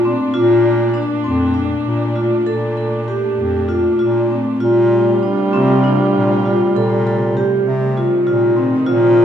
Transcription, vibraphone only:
0.05 C4
0.34 F4
0.94 D4
1.24 C4
1.54 D4
2.16 F4
2.47 A4
2.77 A4
3.08 G4
3.69 F4
3.99 F4
4.30 C4
4.60 F4
5.23 D4
5.53 C4
5.84 D4
6.45 F4
6.76 A4
7.07 A4
7.37 G4
7.97 F4
8.27 F4
8.57 C4
8.86 F4

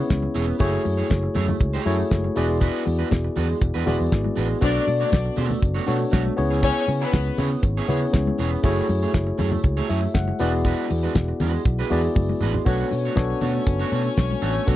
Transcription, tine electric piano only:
Already playing: B3 C#4 E4 G#4 C#5
0.59 A3 E4 F#4 G#4 C#5
1.85 A3 E4 F#4 G#4 C#5
2.36 B3 E4 F#4 G#4 D5
3.86 B3 E4 F#4 G#4 D5
4.61 B3 D4 F#4 A4 C5
4.69 D5
5.87 B3 D4 F#4 A4 C#5
6.37 B3 C#4 E4 G#4 C#5
7.88 B3 C#4 E4 G#4 C#5
8.63 A3 E4 F#4 G#4 C#5
9.89 E5
10.14 F#5
10.39 B3 E4 F#4 G#4 D5
11.90 B3 E4 F#4 G#4 D5
12.65 B3 D4 F#4 A4 C#5
13.16 B3 D4 F#4 A4 C#5
14.67 B3 D4 F#4 A4 C#5

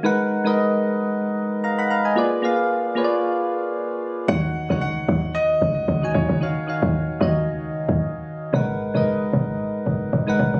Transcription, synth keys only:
0.03 G#3 D#4 A#4 B4 F#5
0.44 G#3 D#4 A#4 B4 D#5
1.64 F5 A#5
1.79 F#5 B5
1.90 F5 A#5
2.05 D#5 G#5
2.16 A#3 F4 G#4 B4 D5
2.42 A#3 F4 G#4 B4 F5
2.95 A#3 F4 G#4 B4 C#5
3.04 D5
4.28 D#3 D#4 F#4 C#5 F#5
4.69 D#3 D#4 F#4 C#5 F#5
6.02 D#3 D#4 F#4 C#5 G#5
6.40 D#3 D#4 F#4 C#5 F5
6.67 D#3 D#4 F#4 C#5 F5
7.20 D#3 D#4 F#4 C#5 D#5
8.53 G#3 D#4 A#4 B4 F#5
8.94 G#3 D#4 A#4 B4 D#5
10.27 G#3 D#4 A#4 B4 F#5

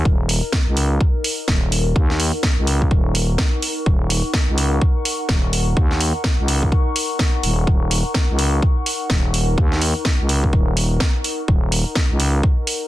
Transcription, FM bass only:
0.05 D#1
0.67 C#2
1.48 D#1
1.96 D#2
2.58 C#2
2.91 D#1
3.86 D#1
4.48 C#2
5.29 D#1
5.77 D#2
6.39 C#2
7.43 D#1
7.67 D#1
8.29 C#2
9.10 D#1
9.58 D#2
10.20 C#2
10.53 D#1
11.48 D#1
12.10 C#2

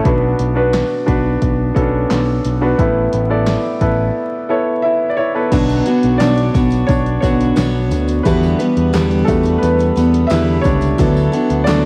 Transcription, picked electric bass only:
0.05 B1
0.39 B1
1.08 B1
1.42 B1
1.76 B1
2.11 B1
2.45 B1
2.79 A1
3.13 A1
3.81 A1
5.52 B1
6.04 B1
6.21 B1
6.55 B1
6.89 B1
7.23 B1
7.57 B1
7.92 D2
8.26 E2
8.77 E2
8.94 E2
9.28 E2
9.63 E2
9.97 E2
10.31 E2
10.65 C#2
10.99 D2
11.50 D2
11.68 D2

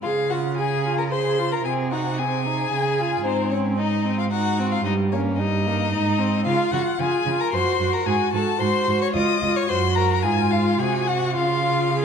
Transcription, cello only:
0.03 C#3
1.65 C3
2.72 C#3
3.25 G#2
4.85 G2
5.92 G#2
6.46 C#3
6.72 C#3
6.99 C#3
7.26 C#3
7.53 F#2
7.80 F#2
8.06 G#2
8.34 G#2
8.61 G#2
8.88 G#2
9.15 C#2
9.42 C#2
9.69 F#2
10.23 G#2
10.79 C3
11.35 C#3

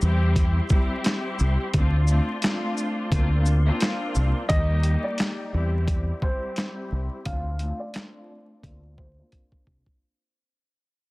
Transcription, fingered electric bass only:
0.02 E2
1.40 C2
1.74 D2
3.12 D2
4.16 C2
4.50 D#2
5.54 E2
6.92 C2
7.26 D2
8.64 D2
9.67 C2

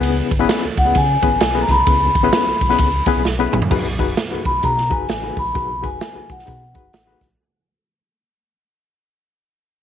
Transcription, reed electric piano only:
Already playing: C#3 B3 C#4 E4 G#4 B4
0.39 B3 C#4 E4 G#4 B4
0.85 B3 C#4 E4 G#4 B4
1.22 B3 C#4 E4 G#4 B4
1.54 B3 C#4 E4 G#4 B4
1.69 C#3
1.86 B3 C#4 E4 G#4 B4
2.23 B3 C#4 E4 G#4 B4
2.69 B3 C#4 E4 G#4 B4
3.07 B3 C#4 E4 G#4 B4
3.39 B3 C#4 E4 G#4 B4
3.71 B2 D#4 F#4 G#4 B4
3.99 D#4 F#4 G#4 B4
4.31 D#4 F#4 G#4 B4
4.62 D#4 F#4 G#4 B4
4.90 D#4 F#4 G#4 B4
5.22 D#4 F#4 G#4 B4
5.54 B2 D#4 F#4 G#4 B4
5.82 D#4 F#4 G#4 B4
6.14 D#4 F#4 G#4 B4
6.46 D#4 F#4 G#4 B4
6.74 D#4 F#4 G#4 B4
7.06 D#4 F#4 G#4 B4

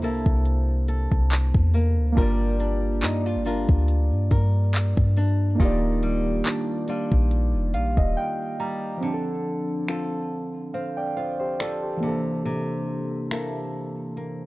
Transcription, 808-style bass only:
0.03 C2
0.26 C2
1.12 C2
1.55 E2
1.97 D2
2.17 G1
3.03 G2
3.36 G1
3.69 D2
4.11 G2
4.31 G2
4.97 G2
5.60 D#1
7.12 A#1
7.54 F1
7.74 A#1
7.97 D#1

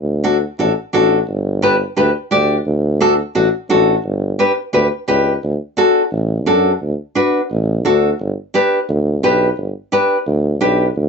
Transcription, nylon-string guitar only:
0.24 D4 F#4 A4
0.59 D4 F#4 A4
0.93 D4 F#4 A4
1.62 D4 G4 B4
1.97 D4 G4 B4
2.31 D4 G4 D5
3.00 D4 F#4 A4
3.35 D4 F#4 A4
3.70 D4 F#4 A4
4.39 D4 G4 B4
4.73 D4 G4 B4
5.08 D4 G4 B4
5.77 D4 F#4 A4
6.46 D4 F#4 A4
7.15 D4 F#4 B4
7.85 D4 F#4 A4
8.54 D4 G4 B4
9.23 D4 G4 B4
9.92 D4 G4 B4
10.61 D4 G4 B4

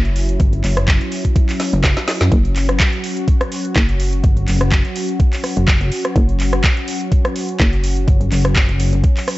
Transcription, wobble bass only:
0.40 G1
0.64 F#1
1.73 F#1
2.21 F#2
4.24 G1
4.48 F#1
5.57 F#1
8.08 G1
8.32 F#1
8.69 F#1

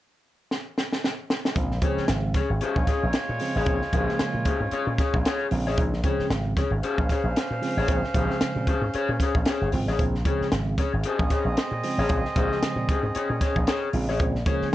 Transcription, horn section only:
2.61 G#3 F4 C#5
6.82 C#4 C5 F5
11.04 C4 G#4 D#5

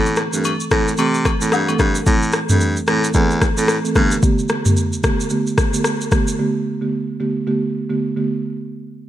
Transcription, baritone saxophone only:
Already playing: A2
0.33 G2
0.71 A2
0.98 C3
1.41 A2
1.52 G2
1.79 G2
2.07 A2
2.49 G2
2.88 A2
3.15 E2
3.57 A2
3.96 G2

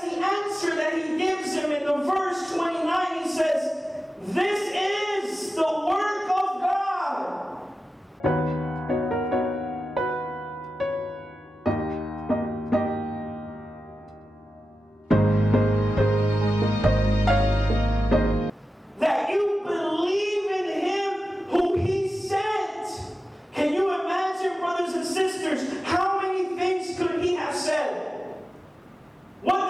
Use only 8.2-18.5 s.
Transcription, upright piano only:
8.24 D#2 D#3 B3 D#4 F#4 B4 C#5
8.89 B3 D#4 F#4 C#5
9.11 A#4
9.31 B3 D#4 F#4 C#5
9.97 F#4 B4
10.80 C#5
11.66 D#2 D#3 A#3 D#4 G4 D#5
12.29 A#3 D#4 G4 D#5
12.72 A#3 D#4 G4 D#5
15.10 G#1 G#2 A#3 D#4 G#4 C5
15.53 A#3 D#4 G#4 C5
15.98 G#4 C5
16.84 C5 D#5
17.27 C#5 F5
18.11 A#3 D#4 G#4 C5 D#5

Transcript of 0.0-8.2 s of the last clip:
the answer that he gives him in the verse 29. He says, This is the work of God,